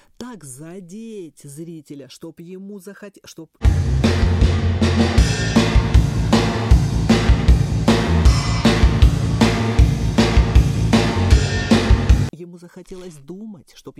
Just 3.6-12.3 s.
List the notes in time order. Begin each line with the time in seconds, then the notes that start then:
3.65 F1, kick, open hi-hat
3.85 C2
4.02 F1, snare, open hi-hat
4.22 F2, kick
4.41 F1, kick, snare
4.60 F1
4.79 F1, snare
5.00 snare
5.18 A1, kick, crash
5.38 A1
5.55 A1, snare, open hi-hat
5.75 A1, kick
5.94 A1, kick, open hi-hat
6.16 A1
6.32 A1, snare, open hi-hat
6.55 A2
6.71 A1, kick, open hi-hat
6.92 A1
7.09 A1, snare, open hi-hat
7.29 A1, kick
7.48 A1, kick, open hi-hat
7.70 A1
7.87 A1, snare, open hi-hat
8.07 E2
8.25 A1, kick, crash
8.45 A1
8.64 A1, snare, open hi-hat
8.83 A1, kick
9.02 A1, kick, open hi-hat
9.22 A1
9.40 A1, snare, open hi-hat
9.60 A2
9.79 A1, kick, open hi-hat
9.98 A1
10.18 A1, snare, open hi-hat
10.37 A1, kick
10.55 A1, kick, open hi-hat
10.76 A1
10.92 A1, snare, open hi-hat
11.16 F#1
11.30 G1, kick, crash
11.52 G1
11.70 G1, snare, open hi-hat
11.90 G1, kick
12.09 G1, kick, open hi-hat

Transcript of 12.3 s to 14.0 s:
ему захотелось думать, чтобы